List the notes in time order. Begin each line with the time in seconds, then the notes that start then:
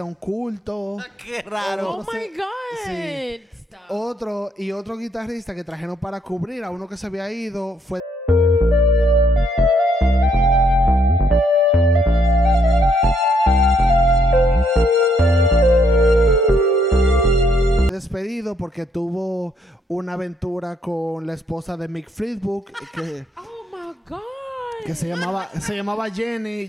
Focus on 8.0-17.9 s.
8.28 F2 A#4
8.60 A#1
8.71 D5
9.36 F1 F5
9.57 F1 E5
9.79 F5
10.01 C2
10.22 G5
10.33 F1
10.87 C2
11.09 F2
11.20 G1
11.30 A#1 D5 F5
11.73 F2
11.95 F5
12.06 A#1
12.45 G5
12.54 F5
12.63 E5
12.72 F5
12.81 F1 G5
13.03 F1 A5
13.46 C2 G5
13.79 F1
13.89 F5
14.32 C5
14.54 C2
14.76 A#1 A#4
15.19 F2 D5
15.51 A#1
15.62 C5
15.84 A#4
16.27 F1 A4
16.41 A4
16.48 F1 G4
16.91 C2
17.24 F1
17.78 C2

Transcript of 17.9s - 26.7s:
despedido porque tuvo una aventura con la esposa de Mick Fleetwood que, Oh my God. que se llamaba se llamaba Jenny.